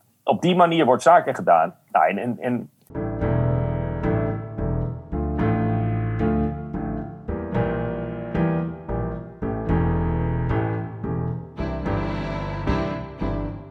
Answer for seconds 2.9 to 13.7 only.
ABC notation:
X:1
M:4/4
L:1/8
Q:1/4=111
K:Aphr
V:1 name="String section"
z8 | z8 | z8 | z8 |
[CDE] [CDE]3 [CDE] z [CDE] z |]
V:2 name="Grand piano" clef=bass
[A,,,A,,D,G,A,E] [E,,,E,,D,G,A,E]3 [A,,,A,,D,G,A,E] z [E,,,E,,D,G,A,E] z | [D,,D,F,A,F] [A,,,A,,D,F,A,F]3 [D,,D,F,A,F] z [A,,,A,,D,F,A,F] z | [E,,E,G,B,G] [B,,,B,,E,G,B,G]3 [E,,E,G,B,G] z [B,,,B,,E,G,B,G] z | [A,,,A,,E,A,^CG] [E,,,E,,E,A,CG]3 [A,,,A,,E,A,CG] z [E,,,E,,E,A,CG] z |
[C,,C,E,CDG] [G,,,G,,E,CDG]3 [C,,C,E,CDG] z [G,,,G,,E,CDG] z |]
V:3 name="Upright bass" clef=bass
A,,, E,,,3 A,,, z E,,, z | D,, A,,,3 D,, z A,,, z | E,, B,,,3 E,, z B,,, z | A,,, E,,,3 A,,, z E,,, z |
C,, G,,,3 C,, z G,,, z |]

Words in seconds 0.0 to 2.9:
op die manier wordt zaken gedaan. Nou, in, in,